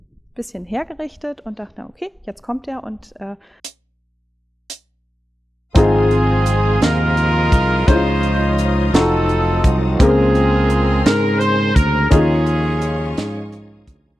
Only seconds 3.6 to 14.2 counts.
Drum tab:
HH |x--x--|xxxxxx|xxxxxx|xxxxxx|
SD |------|---o--|---o--|---o--|
BD |------|o----o|o----o|o----o|

HH |xxxxxx|
SD |---o--|
BD |o----o|